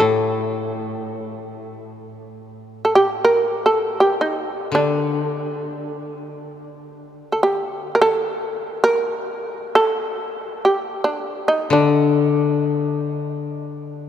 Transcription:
0.00 3.10 A2 soft
0.00 1.08 A4 medium
1.08 1.34 G#4 medium
1.34 2.08 G4 medium
2.85 2.92 A4 soft
2.95 3.21 G4 medium
3.25 3.65 A#4 medium
3.66 3.98 A4 medium
4.00 4.21 G4 medium
4.21 4.70 D#4 medium
4.72 7.66 D3 soft
4.72 6.17 D4 medium
7.32 7.42 A4 soft
7.43 7.91 G4 medium
7.95 8.01 A#4 medium
8.01 8.76 A4 medium
8.84 9.72 A#4 medium
9.75 10.61 A4 medium
10.65 11.01 G4 medium
11.04 11.46 D4 medium
11.48 11.69 D#4 medium
11.70 14.09 D3 soft
11.70 13.87 D4 medium

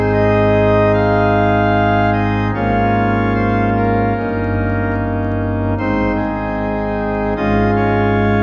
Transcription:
0.00 2.51 G#1 medium
0.00 2.51 G#2 soft
0.00 2.51 C4 soft
0.00 2.51 D#4 soft
0.00 2.51 G#4 soft
0.00 0.12 C5 medium
0.13 0.92 D#5 loud
0.93 2.10 F5 medium
2.13 2.48 D#5 medium
2.54 4.13 G#1 soft
2.54 4.13 G#2 medium
2.54 4.13 A#3 soft
2.54 4.13 C#4 soft
2.54 4.13 F4 soft
2.54 3.33 C#5 medium
3.35 3.70 C5 medium
3.77 4.94 A#4 medium
4.17 5.74 G1 medium
4.17 5.74 G2 medium
4.17 5.74 A#3 soft
4.17 5.74 C#4 soft
4.17 5.74 D#4 soft
5.79 7.34 G#1 medium
5.79 7.34 G#2 medium
5.79 7.34 C4 soft
5.79 7.34 D#4 soft
5.79 6.12 C5 medium
6.16 7.33 G#4 medium
7.36 8.43 G#1 soft
7.36 8.43 G#2 medium
7.36 8.43 G#3 soft
7.36 8.43 C#4 soft
7.36 8.43 F4 soft
7.36 7.71 D#5 loud
7.76 8.43 C#5 medium

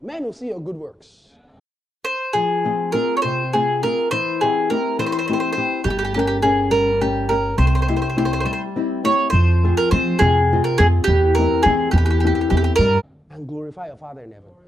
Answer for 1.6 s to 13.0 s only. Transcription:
2.04 2.32 C5 medium
2.33 2.93 F3 soft
2.33 2.90 G#4 medium
2.64 2.92 C4 soft
2.64 2.93 F4 soft
2.64 2.93 G#4 soft
2.92 3.42 C4 soft
2.92 3.42 F4 soft
2.92 3.43 G#4 soft
2.92 3.14 A#4 medium
3.17 3.22 C#5 soft
3.22 3.82 C3 soft
3.22 3.55 C5 medium
3.53 3.82 C4 soft
3.53 3.83 F4 soft
3.53 3.81 G#4 medium
3.53 3.83 G#4 soft
3.83 4.07 C4 soft
3.83 4.07 F4 soft
3.83 4.07 G#4 soft
3.83 4.10 A#4 medium
4.11 4.69 E3 soft
4.11 4.43 C5 medium
4.41 4.70 C4 soft
4.41 4.71 E4 soft
4.41 4.71 G4 soft
4.41 4.68 G#4 medium
4.70 5.18 C4 soft
4.70 5.18 E4 soft
4.70 5.18 G4 soft
4.70 4.99 A#4 medium
4.99 5.56 E3 soft
4.99 5.05 C5 medium
5.06 5.11 C5 medium
5.12 5.17 C5 medium
5.19 5.26 C5 soft
5.28 5.56 C4 soft
5.28 5.56 E4 soft
5.28 5.56 G4 soft
5.28 5.32 C5 soft
5.33 5.39 C5 soft
5.40 5.50 C5 soft
5.53 5.81 C5 medium
5.57 5.80 C4 soft
5.57 5.80 E4 soft
5.57 5.80 G4 soft
5.84 7.54 G1 soft
5.84 6.42 G3 soft
5.84 5.89 G4 medium
5.90 5.97 G4 soft
5.99 6.03 G4 medium
6.05 6.13 G4 soft
6.14 6.42 C#4 soft
6.14 6.18 G4 medium
6.14 6.43 G4 soft
6.14 6.43 A#4 soft
6.19 6.26 G4 soft
6.27 6.36 G4 soft
6.43 6.90 C#4 soft
6.43 6.90 G4 soft
6.43 6.69 G#4 medium
6.43 6.91 A#4 soft
6.71 7.28 G3 soft
6.71 6.99 A#4 medium
7.01 7.28 C#4 soft
7.01 7.29 G4 soft
7.01 7.31 G4 medium
7.01 7.29 A#4 soft
7.29 7.52 C#4 soft
7.29 7.53 G4 soft
7.29 7.56 A#4 medium
7.29 7.53 A#4 soft
7.58 8.43 C2 medium
7.58 8.15 C3 soft
7.58 7.65 C5 medium
7.67 7.74 C5 soft
7.75 7.81 C5 medium
7.82 7.87 C5 soft
7.88 8.15 C4 soft
7.88 8.16 E4 soft
7.88 8.16 G4 soft
7.88 7.95 C5 soft
7.96 8.01 C5 soft
8.02 8.08 C5 soft
8.10 8.17 C5 soft
8.17 8.64 C4 soft
8.17 8.64 E4 soft
8.17 8.64 G4 soft
8.17 8.24 C5 medium
8.25 8.32 C5 soft
8.33 8.39 C5 soft
8.40 8.44 C5 soft
8.45 9.03 G3 soft
8.45 8.52 C5 soft
8.53 8.61 C5 soft
8.76 9.03 C4 soft
8.76 9.03 E4 soft
8.76 9.04 G4 soft
9.04 9.28 C4 soft
9.04 9.27 E4 soft
9.04 9.28 G4 soft
9.04 9.30 C#5 medium
9.30 9.72 F2 medium
9.30 9.91 F3 soft
9.30 9.74 C5 medium
9.63 9.91 C4 soft
9.63 9.91 F4 soft
9.63 9.92 G#4 soft
9.77 9.91 A#4 medium
9.91 10.11 F3 medium
9.91 10.40 C4 soft
9.91 10.40 F4 soft
9.91 10.40 G#4 soft
9.91 10.21 C5 medium
10.19 10.59 F2 medium
10.19 10.79 C3 medium
10.19 10.62 G#4 medium
10.53 10.79 C4 soft
10.53 10.79 F4 soft
10.53 10.80 G#4 soft
10.64 10.78 A#4 medium
10.78 10.98 F2 medium
10.78 11.03 C4 soft
10.78 11.03 F4 soft
10.78 10.86 G#4 medium
10.78 11.03 G#4 soft
11.04 11.46 E2 medium
11.04 11.34 G4 medium
11.08 11.64 E3 soft
11.35 11.65 C4 soft
11.35 11.62 A#4 medium
11.39 11.66 E4 soft
11.39 11.66 G4 soft
11.63 11.84 E3 medium
11.63 12.12 C4 soft
11.63 11.91 G#4 medium
11.67 12.13 E4 soft
11.67 12.13 G4 soft
11.91 12.31 E2 medium
11.91 12.50 E3 medium
11.91 11.96 G4 medium
11.98 12.04 G4 soft
12.06 12.09 G4 medium
12.11 12.19 G4 soft
12.20 12.49 C4 soft
12.20 12.26 G4 soft
12.24 12.50 E4 soft
12.24 12.50 G4 soft
12.24 12.34 G4 soft
12.35 12.40 G4 soft
12.41 12.49 G4 soft
12.50 12.70 E2 medium
12.50 12.73 C4 soft
12.50 12.73 E4 soft
12.50 12.56 G4 medium
12.50 12.74 G4 soft
12.57 12.63 G4 medium
12.64 12.72 G4 soft
12.76 13.02 G2 medium
12.76 13.02 G3 medium
12.76 13.02 A#4 medium

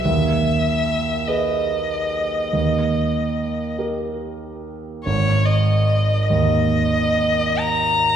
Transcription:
0.04 2.50 D#2 soft
0.04 1.29 E5 medium
1.28 2.50 G#4 soft
1.28 2.50 B4 soft
1.28 3.78 D#5 soft
2.53 5.01 D#2 soft
3.79 5.01 G4 soft
3.79 5.01 A#4 soft
5.04 8.16 G#1 soft
5.04 5.47 C#5 medium
5.46 6.27 D#5 soft
6.28 8.16 D#2 soft
6.28 7.60 D#5 medium
7.58 8.16 A#5 medium

